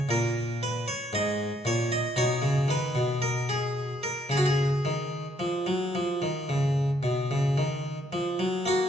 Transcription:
0, 0, Header, 1, 2, 480
1, 0, Start_track
1, 0, Tempo, 1038062
1, 43, Time_signature, 4, 2, 24, 8
1, 1483, Tempo, 1090909
1, 3979, End_track
2, 0, Start_track
2, 0, Title_t, "Harpsichord"
2, 0, Program_c, 0, 6
2, 0, Note_on_c, 0, 73, 64
2, 41, Note_on_c, 0, 46, 53
2, 46, Note_off_c, 0, 73, 0
2, 48, Note_on_c, 0, 70, 77
2, 284, Note_off_c, 0, 70, 0
2, 291, Note_on_c, 0, 71, 68
2, 386, Note_off_c, 0, 46, 0
2, 406, Note_off_c, 0, 71, 0
2, 406, Note_on_c, 0, 73, 54
2, 522, Note_on_c, 0, 44, 47
2, 523, Note_off_c, 0, 73, 0
2, 531, Note_on_c, 0, 75, 72
2, 694, Note_off_c, 0, 44, 0
2, 764, Note_off_c, 0, 75, 0
2, 764, Note_on_c, 0, 46, 42
2, 771, Note_on_c, 0, 73, 65
2, 884, Note_off_c, 0, 73, 0
2, 888, Note_on_c, 0, 75, 59
2, 933, Note_off_c, 0, 46, 0
2, 1000, Note_on_c, 0, 63, 29
2, 1001, Note_on_c, 0, 47, 49
2, 1002, Note_off_c, 0, 75, 0
2, 1007, Note_on_c, 0, 73, 69
2, 1113, Note_off_c, 0, 47, 0
2, 1119, Note_on_c, 0, 49, 38
2, 1233, Note_off_c, 0, 49, 0
2, 1240, Note_on_c, 0, 51, 39
2, 1243, Note_off_c, 0, 73, 0
2, 1250, Note_on_c, 0, 71, 56
2, 1355, Note_off_c, 0, 51, 0
2, 1364, Note_on_c, 0, 47, 37
2, 1453, Note_off_c, 0, 71, 0
2, 1488, Note_on_c, 0, 70, 54
2, 1604, Note_off_c, 0, 70, 0
2, 1608, Note_on_c, 0, 68, 47
2, 1798, Note_off_c, 0, 47, 0
2, 1845, Note_off_c, 0, 68, 0
2, 1846, Note_on_c, 0, 70, 49
2, 1947, Note_off_c, 0, 63, 0
2, 1962, Note_on_c, 0, 49, 35
2, 1965, Note_off_c, 0, 70, 0
2, 1969, Note_on_c, 0, 68, 50
2, 1994, Note_on_c, 0, 66, 41
2, 1999, Note_off_c, 0, 68, 0
2, 2028, Note_off_c, 0, 66, 0
2, 2033, Note_on_c, 0, 68, 45
2, 2138, Note_off_c, 0, 49, 0
2, 2206, Note_on_c, 0, 51, 33
2, 2382, Note_off_c, 0, 51, 0
2, 2445, Note_on_c, 0, 53, 34
2, 2564, Note_off_c, 0, 53, 0
2, 2565, Note_on_c, 0, 54, 30
2, 2683, Note_off_c, 0, 54, 0
2, 2690, Note_on_c, 0, 53, 34
2, 2805, Note_off_c, 0, 53, 0
2, 2808, Note_on_c, 0, 51, 30
2, 2924, Note_off_c, 0, 51, 0
2, 2928, Note_on_c, 0, 49, 33
2, 3102, Note_off_c, 0, 49, 0
2, 3164, Note_on_c, 0, 47, 34
2, 3281, Note_off_c, 0, 47, 0
2, 3288, Note_on_c, 0, 49, 32
2, 3403, Note_off_c, 0, 49, 0
2, 3405, Note_on_c, 0, 51, 33
2, 3579, Note_off_c, 0, 51, 0
2, 3647, Note_on_c, 0, 53, 30
2, 3652, Note_off_c, 0, 68, 0
2, 3762, Note_off_c, 0, 53, 0
2, 3765, Note_on_c, 0, 54, 33
2, 3879, Note_off_c, 0, 54, 0
2, 3880, Note_on_c, 0, 58, 44
2, 3888, Note_on_c, 0, 66, 59
2, 3979, Note_off_c, 0, 58, 0
2, 3979, Note_off_c, 0, 66, 0
2, 3979, End_track
0, 0, End_of_file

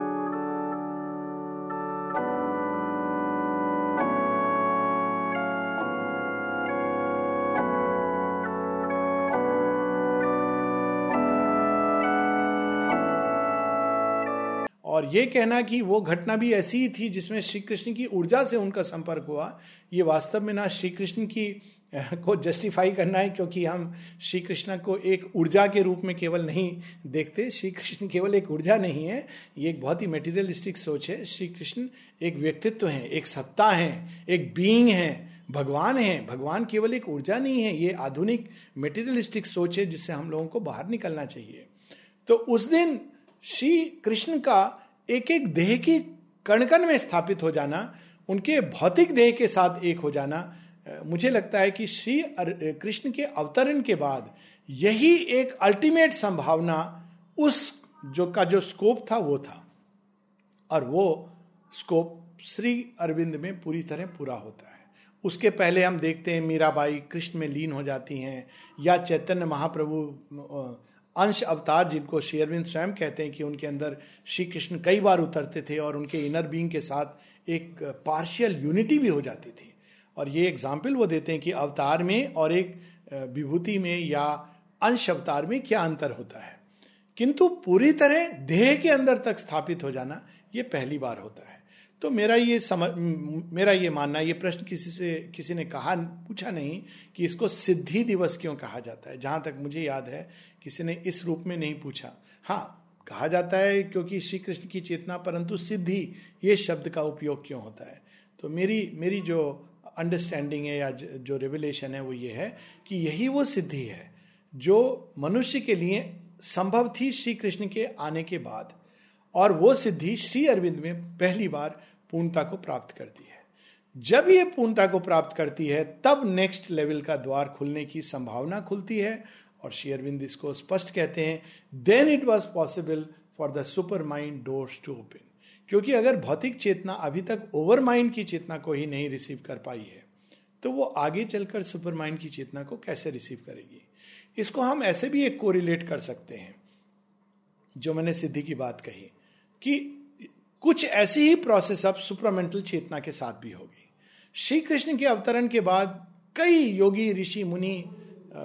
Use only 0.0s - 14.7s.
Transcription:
0, 0, Header, 1, 2, 480
1, 0, Start_track
1, 0, Key_signature, 3, "minor"
1, 0, Tempo, 920245
1, 1133, Time_signature, 4, 2, 24, 8
1, 2094, Tempo, 899550
1, 3054, Tempo, 882353
1, 4974, Tempo, 894188
1, 7832, End_track
2, 0, Start_track
2, 0, Title_t, "Pipe organ"
2, 0, Program_c, 0, 19
2, 0, Note_on_c, 0, 50, 55
2, 0, Note_on_c, 0, 54, 48
2, 0, Note_on_c, 0, 62, 47
2, 0, Note_on_c, 0, 68, 84
2, 136, Note_off_c, 0, 68, 0
2, 170, Note_on_c, 0, 69, 76
2, 375, Note_off_c, 0, 69, 0
2, 886, Note_on_c, 0, 69, 90
2, 1094, Note_off_c, 0, 69, 0
2, 1113, Note_off_c, 0, 54, 0
2, 1114, Note_off_c, 0, 50, 0
2, 1115, Note_off_c, 0, 62, 0
2, 1127, Note_on_c, 0, 44, 62
2, 1127, Note_on_c, 0, 59, 53
2, 1127, Note_on_c, 0, 62, 50
2, 1128, Note_on_c, 0, 54, 56
2, 1129, Note_on_c, 0, 32, 62
2, 1129, Note_on_c, 0, 71, 100
2, 2070, Note_off_c, 0, 44, 0
2, 2070, Note_off_c, 0, 54, 0
2, 2070, Note_off_c, 0, 59, 0
2, 2070, Note_off_c, 0, 62, 0
2, 2071, Note_off_c, 0, 32, 0
2, 2071, Note_off_c, 0, 71, 0
2, 2087, Note_on_c, 0, 54, 55
2, 2087, Note_on_c, 0, 57, 51
2, 2087, Note_on_c, 0, 73, 107
2, 2088, Note_on_c, 0, 33, 73
2, 2089, Note_on_c, 0, 61, 57
2, 2090, Note_on_c, 0, 45, 63
2, 2789, Note_off_c, 0, 73, 0
2, 2804, Note_on_c, 0, 77, 100
2, 3029, Note_off_c, 0, 57, 0
2, 3030, Note_off_c, 0, 33, 0
2, 3030, Note_off_c, 0, 54, 0
2, 3030, Note_off_c, 0, 61, 0
2, 3031, Note_off_c, 0, 45, 0
2, 3047, Note_on_c, 0, 53, 62
2, 3048, Note_on_c, 0, 44, 69
2, 3049, Note_on_c, 0, 59, 58
2, 3050, Note_on_c, 0, 32, 69
2, 3053, Note_on_c, 0, 61, 59
2, 3512, Note_off_c, 0, 77, 0
2, 3529, Note_on_c, 0, 73, 98
2, 3993, Note_off_c, 0, 53, 0
2, 3994, Note_off_c, 0, 32, 0
2, 3994, Note_off_c, 0, 44, 0
2, 3994, Note_off_c, 0, 59, 0
2, 3996, Note_off_c, 0, 61, 0
2, 3999, Note_off_c, 0, 73, 0
2, 4012, Note_on_c, 0, 30, 72
2, 4013, Note_on_c, 0, 57, 63
2, 4013, Note_on_c, 0, 71, 109
2, 4014, Note_on_c, 0, 42, 69
2, 4014, Note_on_c, 0, 61, 65
2, 4017, Note_on_c, 0, 54, 57
2, 4478, Note_off_c, 0, 71, 0
2, 4490, Note_on_c, 0, 69, 88
2, 4696, Note_off_c, 0, 69, 0
2, 4732, Note_on_c, 0, 73, 102
2, 4937, Note_off_c, 0, 73, 0
2, 4949, Note_off_c, 0, 30, 0
2, 4950, Note_off_c, 0, 42, 0
2, 4950, Note_off_c, 0, 57, 0
2, 4950, Note_off_c, 0, 61, 0
2, 4951, Note_off_c, 0, 54, 0
2, 4968, Note_on_c, 0, 71, 102
2, 4969, Note_on_c, 0, 35, 73
2, 4969, Note_on_c, 0, 47, 70
2, 4969, Note_on_c, 0, 54, 59
2, 4969, Note_on_c, 0, 59, 59
2, 4970, Note_on_c, 0, 62, 59
2, 5435, Note_off_c, 0, 71, 0
2, 5450, Note_on_c, 0, 74, 107
2, 5911, Note_off_c, 0, 35, 0
2, 5911, Note_off_c, 0, 47, 0
2, 5911, Note_off_c, 0, 54, 0
2, 5911, Note_off_c, 0, 59, 0
2, 5912, Note_off_c, 0, 62, 0
2, 5919, Note_off_c, 0, 74, 0
2, 5935, Note_on_c, 0, 62, 61
2, 5936, Note_on_c, 0, 28, 72
2, 5936, Note_on_c, 0, 59, 60
2, 5936, Note_on_c, 0, 76, 112
2, 5937, Note_on_c, 0, 56, 58
2, 5938, Note_on_c, 0, 40, 69
2, 6404, Note_off_c, 0, 76, 0
2, 6416, Note_on_c, 0, 78, 107
2, 6875, Note_off_c, 0, 28, 0
2, 6875, Note_off_c, 0, 59, 0
2, 6875, Note_off_c, 0, 62, 0
2, 6876, Note_off_c, 0, 40, 0
2, 6876, Note_off_c, 0, 56, 0
2, 6881, Note_off_c, 0, 78, 0
2, 6889, Note_on_c, 0, 33, 68
2, 6889, Note_on_c, 0, 61, 55
2, 6890, Note_on_c, 0, 52, 58
2, 6892, Note_on_c, 0, 57, 57
2, 6892, Note_on_c, 0, 76, 100
2, 6893, Note_on_c, 0, 45, 62
2, 7593, Note_off_c, 0, 76, 0
2, 7615, Note_on_c, 0, 74, 91
2, 7818, Note_off_c, 0, 74, 0
2, 7829, Note_off_c, 0, 33, 0
2, 7829, Note_off_c, 0, 52, 0
2, 7829, Note_off_c, 0, 61, 0
2, 7830, Note_off_c, 0, 57, 0
2, 7831, Note_off_c, 0, 45, 0
2, 7832, End_track
0, 0, End_of_file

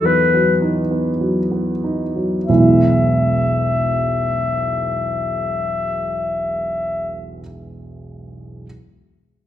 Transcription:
0, 0, Header, 1, 3, 480
1, 0, Start_track
1, 0, Key_signature, 4, "major"
1, 0, Tempo, 1151631
1, 500, Tempo, 1279318
1, 980, Time_signature, 3, 2, 24, 8
1, 980, Tempo, 1295896
1, 1940, Tempo, 1324503
1, 3533, End_track
2, 0, Start_track
2, 0, Title_t, "Clarinet"
2, 0, Program_c, 0, 71
2, 22, Note_on_c, 0, 71, 45
2, 256, Note_off_c, 0, 71, 0
2, 971, Note_on_c, 0, 76, 36
2, 2686, Note_off_c, 0, 76, 0
2, 3533, End_track
3, 0, Start_track
3, 0, Title_t, "Grand piano"
3, 0, Program_c, 1, 0
3, 0, Control_c, 1, 64, 127
3, 0, Note_on_c, 1, 40, 40
3, 0, Note_on_c, 1, 54, 27
3, 0, Note_on_c, 1, 63, 32
3, 23, Note_on_c, 1, 59, 28
3, 89, Note_off_c, 1, 54, 0
3, 142, Note_on_c, 1, 54, 28
3, 208, Note_off_c, 1, 59, 0
3, 259, Note_off_c, 1, 63, 0
3, 259, Note_on_c, 1, 63, 29
3, 330, Note_off_c, 1, 54, 0
3, 380, Note_on_c, 1, 59, 23
3, 452, Note_off_c, 1, 63, 0
3, 503, Note_on_c, 1, 54, 24
3, 570, Note_off_c, 1, 59, 0
3, 618, Note_on_c, 1, 59, 25
3, 689, Note_off_c, 1, 54, 0
3, 740, Note_on_c, 1, 63, 24
3, 812, Note_off_c, 1, 59, 0
3, 859, Note_on_c, 1, 54, 21
3, 934, Note_off_c, 1, 63, 0
3, 966, Note_off_c, 1, 40, 0
3, 980, Note_off_c, 1, 54, 0
3, 983, Note_on_c, 1, 28, 33
3, 984, Note_on_c, 1, 35, 26
3, 984, Note_on_c, 1, 52, 27
3, 986, Note_on_c, 1, 56, 27
3, 987, Note_on_c, 1, 59, 25
3, 988, Note_on_c, 1, 64, 27
3, 989, Control_c, 1, 64, 0
3, 1095, Control_c, 1, 64, 127
3, 2784, Note_off_c, 1, 28, 0
3, 2785, Note_off_c, 1, 52, 0
3, 2786, Note_off_c, 1, 35, 0
3, 2787, Note_off_c, 1, 56, 0
3, 2788, Note_off_c, 1, 59, 0
3, 2789, Note_off_c, 1, 64, 0
3, 3240, Control_c, 1, 64, 0
3, 3533, End_track
0, 0, End_of_file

